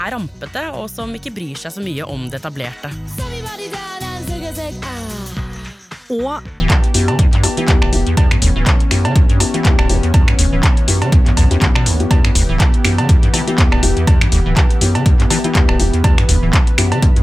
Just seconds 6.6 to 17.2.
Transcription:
Already playing: E3 B3 G4
6.70 kick, clap, closed hi-hat, cowbell
6.84 closed hi-hat
6.94 F#2 B3 E4 G4, open hi-hat
7.08 D3, closed hi-hat, cowbell
7.19 E2, kick, closed hi-hat
7.33 G2, clap, closed hi-hat
7.43 E2 B3 E4 G4, open hi-hat, cowbell
7.57 E3 B3 E4 G4, closed hi-hat
7.68 D2, kick, clap, closed hi-hat
7.82 D1 E1, finger snap, cowbell
7.93 E1 F#2 B3 E4 G4, open hi-hat
8.06 E2, closed hi-hat
8.17 E2 C#4, kick, closed hi-hat, cowbell
8.31 G2, finger snap, closed hi-hat
8.42 E1 D2, open hi-hat
8.56 D1 E3
8.66 kick, clap, closed hi-hat, cowbell
8.80 closed hi-hat
8.91 F#2 B3 E4 G4, finger snap, open hi-hat
9.05 D3, closed hi-hat, cowbell
9.16 E2, kick, closed hi-hat
9.29 G2, closed hi-hat
9.40 E2 B3 E4 G4, open hi-hat, cowbell
9.54 E3 B3 E4 G4, closed hi-hat
9.65 D2, kick, clap, closed hi-hat
9.79 D1 E1, finger snap, cowbell
9.89 E1 F#2 B3 E4 G4, open hi-hat
10.03 E2, closed hi-hat
10.14 E2, kick, closed hi-hat, cowbell
10.28 G2, finger snap, closed hi-hat
10.39 E1 D2, open hi-hat
10.52 D1 E3
10.63 kick, clap, closed hi-hat, cowbell
10.77 closed hi-hat
10.88 F#2 B3 E4 G4, open hi-hat
11.02 D3, closed hi-hat, cowbell
11.12 E2, kick, closed hi-hat
11.26 G2, clap, closed hi-hat
11.37 B1 E2, open hi-hat, cowbell
11.51 E2 B3 E4 G4, closed hi-hat
11.62 D2, kick, clap, closed hi-hat
11.75 B2, finger snap, cowbell
11.86 D2, open hi-hat
12.00 G2 B3 E4 G4, closed hi-hat
12.11 E2 G4, kick, closed hi-hat, cowbell
12.25 G2, finger snap, closed hi-hat
12.35 E1 D2, open hi-hat
12.49 D1 E3
12.60 kick, clap, closed hi-hat, cowbell
12.74 closed hi-hat
12.84 F#2 B3 E4 G4, finger snap, open hi-hat
12.98 D3, closed hi-hat, cowbell
13.09 E2, kick, closed hi-hat
13.23 G2, closed hi-hat
13.34 E3 B3 E4 G4, open hi-hat, cowbell
13.47 E3 B3 E4 G4, closed hi-hat
13.58 D2, kick, clap, closed hi-hat
13.72 D1 E1, finger snap, cowbell
13.83 E1 F#2 B3 E4 G4, open hi-hat
13.97 E2, closed hi-hat
14.07 kick, closed hi-hat, cowbell
14.21 G2, finger snap, closed hi-hat
14.32 E1 D2, open hi-hat
14.46 D1 E3
14.57 kick, clap, closed hi-hat, cowbell
14.71 closed hi-hat
14.81 F#2 B3 E4 G4, open hi-hat
14.95 D3, closed hi-hat, cowbell
15.06 E2, kick, closed hi-hat
15.20 G2, clap, closed hi-hat
15.30 E3 B3 E4 G4, open hi-hat, cowbell
15.44 E3 B3 E4 G4, closed hi-hat
15.55 D2, kick, clap, closed hi-hat
15.69 D1 E1, finger snap, cowbell
15.80 E1 F#2 B3 E4 G4, open hi-hat
15.93 E2, closed hi-hat
16.04 E2 B4, kick, closed hi-hat, cowbell
16.18 G2, finger snap, closed hi-hat
16.29 E1 D2, open hi-hat
16.43 D1 E3
16.53 kick, clap, closed hi-hat, cowbell
16.67 closed hi-hat
16.78 F#2 B3 E4 G4, finger snap, open hi-hat
16.92 D3, closed hi-hat, cowbell
17.03 E2, kick, closed hi-hat
17.16 G2, closed hi-hat

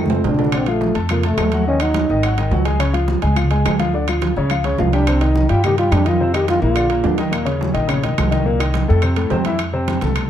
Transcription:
Already playing: F2 A3
0.06 low conga
0.10 C4 C5, low timbale
0.24 A#1 D4, low conga, low timbale
0.34 D3, low conga
0.38 D4, low timbale
0.44 low conga
0.52 D3 C4 D4 D5, high conga, high timbale, claves
0.66 F3 A3 F4 F5, high conga, high timbale
0.81 high conga, low timbale
0.94 F2 A3 A4 A5, high conga, high timbale
1.09 F3 A#3 F4 F5, high conga, low conga, high timbale, claves
1.23 A3 A4 A5, high conga, low conga, high timbale
1.37 D#2, high conga, high timbale, low timbale, claves
1.52 F#3 F#4 F#5, high conga, high timbale
1.67 D#3 C#4 D#4 D#5, high conga
1.80 F#3 D#4 F#4 F#5, high conga, high timbale, claves
1.94 high conga, high timbale, low timbale
2.09 G#1 D#3 D#4 D#5, high conga
2.23 F#3 F#4 F#5, high timbale, claves
2.38 D#3 D#4 D#5, high conga, high timbale
2.51 C#2 F#3 F#4 F#5, high conga, low timbale
2.65 G#3 G#4 G#5, high conga, high timbale
2.79 C#3 C#4 C#5, high conga, high timbale, claves
2.93 F3 F4 F5, high conga, high timbale
3.08 high conga, low timbale
3.22 C#2 G#3 G#4 G#5, high conga, high timbale
3.36 F3 F4 F5, high conga, low conga, high timbale, claves
3.51 G#3 G#4 G#5, high conga, low conga, high timbale
3.65 D2, high conga, high timbale, low timbale, claves
3.79 F3 F4 F5, high conga, high timbale
3.94 D3 D4 D5, high conga
4.08 F3 F4 F5, high timbale, claves
4.22 high conga, high timbale, low timbale
4.36 C#2 C#3 C#4 C#5, high conga
4.50 F3 F4 F5, high conga, high timbale, claves
4.64 C#3 C#4 C#5, high conga, high timbale
4.78 C2 F3 F4 F5, high conga, low timbale
4.92 G3 D4 G4 G5, high conga, high timbale
5.07 C3 C4 C5, high timbale, claves
5.21 D#3 D#4 D#5, high conga, high timbale
5.35 high conga, low timbale
5.49 G2 G3 F4 G4 G5, high timbale
5.64 D#3 D#4 G4 D#5, high conga, low conga, high timbale, claves
5.78 G3 F4 G4 G5, high conga, high timbale
5.91 F2 D4, high conga, high timbale, low timbale, claves
6.05 D#3 D#4 F4 D#5, high conga, high timbale
6.20 C3 C4 C5, high conga
6.34 D#3 D#4 G4 D#5, high conga, high timbale, claves
6.48 F4, high conga, high timbale, low timbale
6.62 A#1 A#2 A#3 F4 A#4, high conga
6.75 D3 D4 D5, high conga, high timbale, claves
6.89 A#2 A#3 A#4, high conga, high timbale
7.03 D#2 D3 D4 D5, high conga, low timbale
7.18 D#3 D#4 D#5, high conga, high timbale
7.31 A#2 A#3 A#4, high conga, high timbale, claves
7.45 C#3 C#4 C#5, high conga, high timbale
7.61 high conga, low timbale
7.74 A#1 D#3 D#4 D#5, high conga, high timbale
7.87 C#3 C#4 C#5, high conga, low conga, high timbale, claves
8.03 D#3 D#4 D#5, high conga, low conga, high timbale
8.18 C2, high conga, high timbale, low timbale, claves
8.31 D#3 D#4 D#5, high conga, high timbale
8.45 A#2 A#3 A#4, high conga
8.60 D#3 D#4 D#5, high timbale, claves
8.74 high conga, high timbale, low timbale
8.88 F2 A2 A3 A4, high conga
9.02 C3 C4 C5, high conga, high timbale, claves
9.16 A2 A3 A4, high conga, high timbale
9.30 F2 C3 C4 C5, high conga, low timbale
9.45 E3 E4 E5, high conga, high timbale
9.59 high conga, high timbale, claves
9.73 C3 C4 C5, high conga
9.88 high conga, high timbale, low timbale
10.01 C2 A3 A4 A5, high conga, high timbale
10.16 high conga, low conga, high timbale, claves

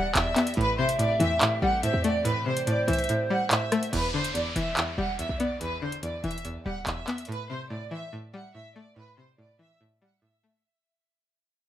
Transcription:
Already playing: D1 E2 D3 E3 G3 B3 D4 G4 D5 F#5
0.15 E1 E2 E5, clap, closed hi-hat
0.36 B3, clap, closed hi-hat
0.47 closed hi-hat
0.54 A1 A2 E3 A3 C4 G4 B4, closed hi-hat
0.61 closed hi-hat
0.78 C3 C5 E5
0.89 closed hi-hat
0.98 A2 D5, closed hi-hat
1.20 E2 E3 E5, closed hi-hat
1.41 A2, clap, closed hi-hat
1.62 A1 G3 F#5
1.83 A2 C5 E5, closed hi-hat
1.94 E2
2.03 A3 D5, closed hi-hat
2.25 A2 B4, closed hi-hat
2.36 C3
2.46 C3 C5
2.57 closed hi-hat
2.67 A2 D5, closed hi-hat
2.88 C2 E3 E5, closed hi-hat
2.93 closed hi-hat
2.99 closed hi-hat
3.04 closed hi-hat
3.09 A2, closed hi-hat
3.30 G3 F#5
3.51 A2 E5, clap, closed hi-hat
3.72 A3, cross-stick, closed hi-hat
3.83 closed hi-hat
3.93 E1 E2 B4, closed hi-hat, crash, downlifter
4.14 D3 C5
4.24 closed hi-hat
4.34 E2 D5, closed hi-hat
4.56 E1 E3 E5, closed hi-hat
4.77 E2, clap, closed hi-hat
4.98 E1 G3 F#5
5.19 E2 E5, closed hi-hat
5.29 B1
5.39 B3 D5, closed hi-hat
5.61 E2 B4, closed hi-hat
5.71 G1
5.82 D3 C5
5.92 closed hi-hat
5.98 B1
6.03 E2 D5, closed hi-hat
6.24 E1 E3 E5, closed hi-hat
6.31 closed hi-hat
6.38 closed hi-hat
6.45 E2, closed hi-hat
6.55 E2
6.65 D1 G3 F#5
6.87 E1 E2 E5, clap, closed hi-hat
7.08 B3, clap, closed hi-hat
7.18 closed hi-hat
7.25 A2 B4, closed hi-hat
7.32 closed hi-hat
7.49 C3 C5
7.70 A2 D5
7.91 E3 E5
8.13 A2
8.33 G3 F#5
8.54 A2 E5
8.75 A3 D5
8.96 A2 B4
9.17 C3 C5
9.38 A2 D5
9.59 E3 E5
9.81 A2
10.01 G3 F#5
10.22 A2 E5
10.43 A3

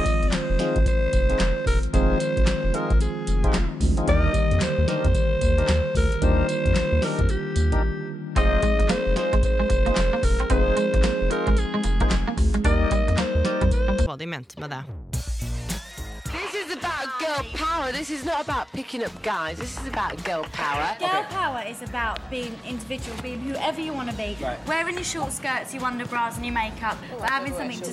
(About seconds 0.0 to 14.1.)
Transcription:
Already playing: D#3 F3 G#3 C4 F4 D#5
0.06 kick, closed hi-hat, tambourine
0.23 G#1, closed hi-hat
0.28 D5, clap
0.32 F1 C5, snare, clap, closed hi-hat, tambourine
0.50 F1
0.59 C4 D#4 F4 G#4, snare, closed hi-hat
0.76 G#1, kick, closed hi-hat
0.86 C5, kick, closed hi-hat, tambourine
1.13 F1, kick, closed hi-hat, tambourine
1.29 C4 D#4 F4 G#4, closed hi-hat
1.39 F1, snare, clap, closed hi-hat, tambourine
1.66 E1 A#4, kick, open hi-hat, tambourine
1.83 closed hi-hat
1.93 F1 D#3 F3 G#3 C4 D#4 F4 G#4 C5, kick, closed hi-hat, tambourine
2.20 closed hi-hat, tambourine
2.37 G#1, kick, closed hi-hat
2.46 F1, snare, clap, closed hi-hat, tambourine
2.64 F1
2.73 C4 D#4 F4 G#4 A#4, closed hi-hat
2.90 G#1, kick, closed hi-hat
3.01 G#4, closed hi-hat, tambourine
3.27 F1, closed hi-hat, tambourine
3.44 C4 D#4 F4 G#4, kick, closed hi-hat
3.53 F1, snare, clap, closed hi-hat, tambourine
3.80 D2 D#3 F3 G#3 C4 D4, kick, open hi-hat, tambourine
3.97 C4 D#4 F4 G#4, closed hi-hat
4.07 D#2 D3 D#3 G3 A#3 D4 D#4 G4 A#4 D#5, kick, closed hi-hat, tambourine
4.34 kick, closed hi-hat, tambourine
4.51 F2, closed hi-hat
4.60 D#2 C5, snare, clap, closed hi-hat, tambourine
4.78 D#2
4.88 D4 D#4 G4 A#4 C5, snare, closed hi-hat
5.04 F2, kick, closed hi-hat
5.15 kick, closed hi-hat, tambourine
5.41 D#2, kick, closed hi-hat, tambourine
5.58 D4 D#4 G4 A#4, closed hi-hat
5.68 D#2, snare, clap, closed hi-hat, tambourine
5.95 D2 A#4, kick, open hi-hat, tambourine
6.12 closed hi-hat
6.21 D#2 D#3 G3 A#3 D4 D#4 F4 G4 A#4 C5, kick, closed hi-hat, tambourine
6.49 closed hi-hat, tambourine
6.66 F2, kick, closed hi-hat
6.75 D#2, snare, clap, closed hi-hat, tambourine
6.92 D#2
7.02 D4 D#4 G4 A#4, snare, open hi-hat
7.19 F2, kick, closed hi-hat
7.29 G4, closed hi-hat, tambourine
7.56 D#2, closed hi-hat, tambourine
7.72 D4 D#4 G4 A#4, kick, closed hi-hat
8.36 F1 F3 G#3 C4 D#4 F4 G#4 C5 D#5, kick, closed hi-hat, tambourine
8.62 G#3, kick, closed hi-hat, tambourine
8.79 G#1, muted clean electric guitar stroke, closed hi-hat
8.89 F1 A#3 C5, snare, clap, closed hi-hat, tambourine
9.07 F1
9.16 D#4 F4 G#4 C5, muted clean electric guitar stroke, snare, closed hi-hat
9.33 G#1 G#3, kick, closed hi-hat
9.43 C5, kick, closed hi-hat, tambourine
9.60 G#3
9.69 F1, muted clean electric guitar stroke, kick, closed hi-hat, tambourine
9.86 A#3 D#4 F4 G#4 C5, closed hi-hat
9.96 F1, snare, clap, closed hi-hat, tambourine
10.13 A#3
10.23 E1 A#4, muted clean electric guitar stroke, kick, open hi-hat, tambourine
10.39 C4, closed hi-hat
10.50 F1 F3 G#3 C4 D#4 F4 G#4 C5, kick, closed hi-hat, tambourine
10.77 G#3, closed hi-hat, tambourine
10.94 G#1, muted clean electric guitar stroke, kick, closed hi-hat
11.03 F1 A#3, snare, clap, closed hi-hat, tambourine
11.21 F1
11.30 D#4 F4 G#4 A#4 C5, muted clean electric guitar stroke, closed hi-hat
11.47 G#1 G#3, kick, closed hi-hat
11.57 G#4, closed hi-hat, tambourine
11.74 G#3
11.83 F1, muted clean electric guitar stroke, closed hi-hat, tambourine
12.00 A#3 D#4 F4 G#4 C5, kick, closed hi-hat
12.10 F1, snare, clap, closed hi-hat, tambourine
12.28 A#3
12.37 D2, muted clean electric guitar stroke, kick, open hi-hat, tambourine
12.54 G#3, closed hi-hat
12.64 D#2 G3 A#3 D4 D#4 G4 A#4 D5 D#5, kick, closed hi-hat, tambourine
12.91 G3, kick, closed hi-hat, tambourine
13.08 F2, muted clean electric guitar stroke, closed hi-hat
13.17 D#2 A#3 C5, snare, clap, closed hi-hat, tambourine
13.35 D#2
13.45 D#4 G4 A#4 D5, muted clean electric guitar stroke, snare, closed hi-hat
13.61 F2 G3, kick, closed hi-hat
13.71 C5, kick, closed hi-hat, tambourine
13.88 G3
13.98 D#2, muted clean electric guitar stroke, kick, closed hi-hat, tambourine

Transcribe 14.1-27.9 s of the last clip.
hva de mente med det. This is about girl power. This is not about picking up guys. This is about girl power. Girl power is about being individual, being whoever you want to be. Wearing your short skirts, your underbras, and your makeup, but having something to